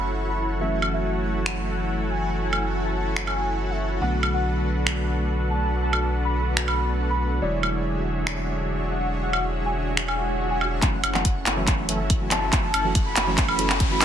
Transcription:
Already playing: F#1 E3 F#3 A3 C#4 E4 F#4 A4 C#5 F#5 B5
0.30 B5
0.59 E3 F#3 A3 C#4 E4 F#4 A4 C#5 E5 F#5
0.63 F#4
0.82 high woodblock
0.93 E5
1.46 finger snap
2.10 G#5
2.42 G#5
2.53 high woodblock
2.85 A5
3.17 finger snap
3.27 G#5, high woodblock
3.70 E5
4.00 B1 D3 F#3 A3 B3 D4 F#4 A4 B4 F#5
4.23 high woodblock
4.34 F#5
4.87 finger snap
5.50 A5
5.83 A5
5.93 high woodblock
6.25 B5
6.57 finger snap
6.68 B5, high woodblock
7.10 B5
7.40 E1 D3 F#3 G#3 D4 E4 F#4 G#4 C#5 D5 E5
7.63 high woodblock
7.74 D5
8.27 finger snap
8.91 F#5
9.23 F#5
9.33 high woodblock
9.66 G#5
9.97 finger snap, swell
10.08 G#5, high woodblock
10.50 G#5
10.61 high woodblock
10.82 F#1 E3 F#3 A3 C#4 F#4 F#5, kick, clap, closed hi-hat, riser
11.04 F#1 C#4 E4 F#4 A4 F#5, closed hi-hat, high woodblock
11.14 E3 F#3 A3 C#4 F#4 F#5, clap
11.25 kick, closed hi-hat
11.46 F#1 C#4 E4 F#4 A4 E5, clap, closed hi-hat
11.56 E3 F#3 A3 C#4 F#4
11.67 kick, clap, closed hi-hat
11.88 E3 F#3 A3 C#4 A4, closed hi-hat
12.10 kick, closed hi-hat
12.20 E3 F#3 A3 C#4 F#4
12.31 A5, clap, closed hi-hat
12.52 F#1 E3 F#3 A3 C#4 F#4, kick, clap, closed hi-hat
12.64 A5
12.74 F#1 C#4 E4 F#4 A4 F#5, closed hi-hat, high woodblock
12.84 E3 F#3 A3 C#4 F#4
12.95 kick, closed hi-hat
13.06 B5
13.16 F#1 C#4 E4 F#4 A4 E5, clap, closed hi-hat
13.27 E3 F#3 A3 C#4 F#4
13.38 kick, clap, closed hi-hat
13.48 B5, high woodblock
13.58 E3 F#3 A3 C#4 A4, closed hi-hat
13.70 clap
13.80 kick, closed hi-hat
13.90 E3 F#3 A3 C#4 F#4 B5

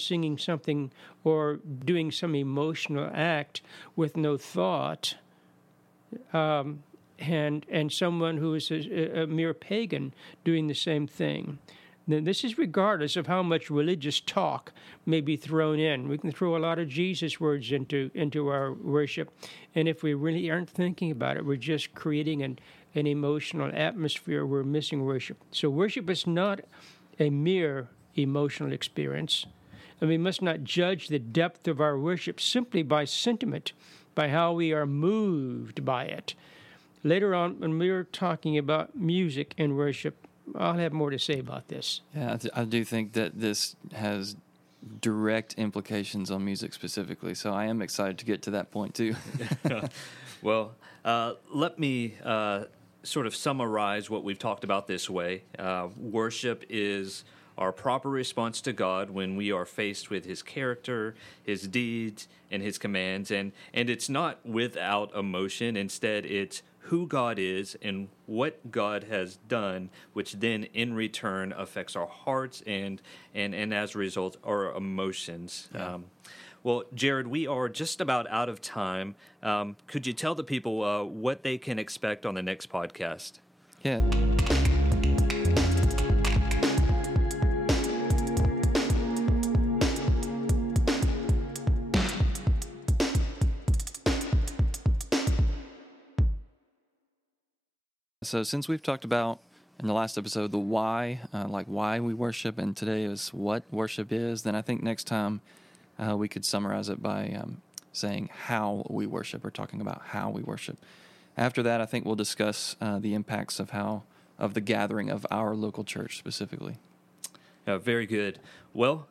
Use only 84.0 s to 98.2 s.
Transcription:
Already playing: G#1 C#3 G#3 F4
84.12 G#4, finger snap
84.39 finger snap, kick, closed hi-hat
84.46 C#2, finger snap, snare
84.55 finger snap
84.65 finger snap, kick, closed hi-hat
84.92 kick, closed hi-hat
85.03 C#2, finger snap
85.18 kick, closed hi-hat
85.30 finger snap
85.45 F2, closed hi-hat
85.57 finger snap, kick, snare
85.71 closed hi-hat
85.77 closed hi-hat
85.83 G#1, kick, closed hi-hat
85.91 closed hi-hat
85.98 finger snap, closed hi-hat
86.10 G#1, kick
86.25 finger snap, closed hi-hat
86.27 finger snap
86.30 finger snap
86.32 finger snap
86.34 finger snap, kick
86.51 finger snap, closed hi-hat
86.63 snare
86.78 C#2, kick, closed hi-hat
86.89 kick
87.03 A#3, closed hi-hat
87.16 kick
87.31 closed hi-hat
87.42 kick
87.69 kick, snare
87.84 closed hi-hat
88.10 kick, closed hi-hat
88.18 closed hi-hat
88.27 closed hi-hat
88.37 kick, closed hi-hat
88.40 kick
88.45 kick
88.63 kick, closed hi-hat
88.75 snare
88.90 kick, closed hi-hat
89.17 closed hi-hat
89.28 kick
89.43 closed hi-hat
89.55 kick
89.81 kick, snare
89.96 closed hi-hat
90.08 kick
90.23 closed hi-hat
90.49 kick, closed hi-hat
90.76 kick, closed hi-hat
90.88 snare
91.03 kick, closed hi-hat
91.29 kick, closed hi-hat
91.56 closed hi-hat
91.67 kick
91.94 kick, snare
92.09 closed hi-hat
92.20 kick
92.35 closed hi-hat
92.47 kick
92.62 closed hi-hat
92.88 kick, closed hi-hat
93.00 snare
93.15 kick, closed hi-hat
93.41 kick, closed hi-hat
93.68 kick, closed hi-hat
93.74 closed hi-hat
93.80 closed hi-hat
93.87 closed hi-hat
93.94 closed hi-hat
94.06 kick, snare
94.21 closed hi-hat
94.33 kick
94.48 closed hi-hat
94.59 kick
94.74 closed hi-hat
94.86 kick
95.01 closed hi-hat
95.12 snare
95.27 kick, closed hi-hat
95.39 kick
96.19 kick

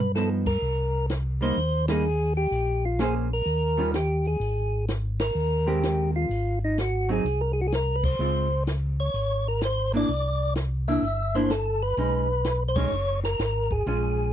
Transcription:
Already playing: G2 B4
0.15 F3 B3 D#4 A4, snare
0.46 A#4, kick, crash
0.62 C2
1.10 snare, closed hi-hat
1.41 G3 A#3 D#4 C5, open hi-hat
1.57 D#2, open hi-hat
1.88 G3 A#3 D#4 G#4, snare, ride
2.37 G4
2.51 A#1, open hi-hat
2.85 F4
2.99 A#3 C#4 G#4 C5, snare, closed hi-hat
3.33 A#4
3.46 D#2, open hi-hat
3.77 D#3 G3 C#4 F4
3.94 G4, snare, closed hi-hat
4.25 G#4, open hi-hat
4.40 G#1, open hi-hat
4.88 snare, closed hi-hat
5.19 A#4, snare, ride
5.35 D#2
5.67 G#3 C4 G4 A#4
5.83 snare, closed hi-hat
6.16 F4
6.29 G#1, open hi-hat
6.64 D#4
6.78 F#4, snare, closed hi-hat
7.09 F#3 C4 D#4 G#4, open hi-hat
7.24 C2, open hi-hat
7.41 A#4
7.53 G#4
7.61 F#4
7.68 G#4
7.72 A#4, snare, closed hi-hat
7.96 B4
8.03 C5, kick, crash
8.19 C#2 G#3 C4 F4
8.67 snare, closed hi-hat
9.00 C#5
9.14 G#1, open hi-hat
9.48 A#4
9.61 C5, snare, closed hi-hat
9.92 A#3 D4 E4, open hi-hat
9.97 D5
10.08 C2, open hi-hat
10.55 snare, closed hi-hat
10.88 A#3 D4 E4 E5
11.02 G1, open hi-hat
11.35 A#3 D4 E4 C5
11.50 A4, snare, closed hi-hat
11.82 B4
11.97 B1 G#3 C#4 D#4, open hi-hat
12.44 snare, closed hi-hat
12.68 C5
12.76 G#3 C#4 D#4 C#5, kick, crash
12.91 F#1
13.24 A#4, snare
13.39 G#1, snare, closed hi-hat
13.71 G#4, kick
13.86 A#1 G#3 C#4 F4 G#4, open hi-hat

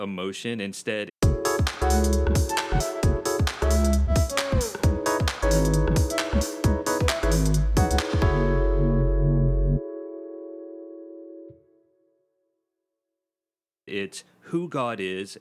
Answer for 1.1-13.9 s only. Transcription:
1.22 F#1 E4 F#4 G#4 A4 C#5, kick, closed hi-hat
1.45 E4 F#4 G#4 A4 C#5, open hi-hat
1.59 kick
1.68 clap
1.81 C#2 E4 F#4 G#4 A4 C#5 F#5, closed hi-hat
1.90 open hi-hat
2.04 closed hi-hat
2.13 closed hi-hat
2.27 C#2, cross-stick
2.35 kick, open hi-hat
2.49 A5, closed hi-hat
2.58 clap
2.72 F#1 F#5, cross-stick
2.80 E5, open hi-hat
2.94 E5
3.03 F#1 E4 F#4 G#4 A4 C#5, kick, closed hi-hat
3.25 E4 F#4 G#4 A4 C#5, open hi-hat
3.39 kick
3.48 clap
3.62 C#2 E4 F#4 G#4 A4 C#5 E5, cross-stick, closed hi-hat
3.71 open hi-hat
3.85 closed hi-hat
3.93 closed hi-hat
4.07 C#2 E5
4.16 kick, open hi-hat
4.30 C#5, closed hi-hat
4.38 clap
4.52 F#1, kick
4.61 open hi-hat
4.75 cross-stick
4.83 C#2 D#4 E4 G#4 B4 C#5, kick, closed hi-hat
5.06 D#4 E4 G#4 B4 C#5, open hi-hat
5.20 kick
5.28 clap
5.42 G#1 D#4 E4 G#4 B4 C#5, closed hi-hat
5.51 open hi-hat
5.65 closed hi-hat
5.74 closed hi-hat
5.88 G#1, cross-stick
5.96 kick, open hi-hat
6.10 E5, closed hi-hat
6.19 clap
6.33 C#2 C#5, cross-stick
6.41 open hi-hat
6.64 C#2 D#4 E4 G#4 B4 C#5, kick, closed hi-hat
6.86 D#4 E4 G#4 B4 C#5, open hi-hat
7.00 B4, kick
7.09 E5, clap
7.23 G#1 D#4 E4 G#4 B4 C#5 E5, cross-stick, closed hi-hat
7.32 open hi-hat
7.46 closed hi-hat
7.54 closed hi-hat
7.77 B1 D#4 E4 G#4 B4 C#5 F#5, kick, open hi-hat
7.91 C#2 F#5, closed hi-hat
7.99 clap
8.13 kick
8.22 F#1 E4 F#4 G#4 A4 C#5, kick

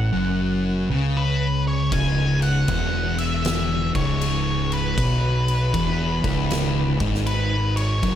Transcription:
Already playing: A2 F#5
0.12 F#1 F#2
0.90 C#2 C#3
1.17 B4
1.68 C#5
1.92 C#1 C#2 G#5, kick, crash
2.42 F#5, crash
2.68 E1 E2, kick, crash
3.18 E5, crash
3.45 snare, crash
3.94 C#1 C#2 C#5, kick, crash
4.21 crash
4.72 B4, crash
4.98 B1 B2, kick, crash
5.48 crash
5.74 E1 E2, kick, crash
6.24 C#1 C#2, kick, crash
6.51 snare, crash
7.00 G#1 G#2, kick, crash
7.14 snare
7.27 B4, crash
7.76 C#5, crash
8.02 F#1 F#2, kick, crash

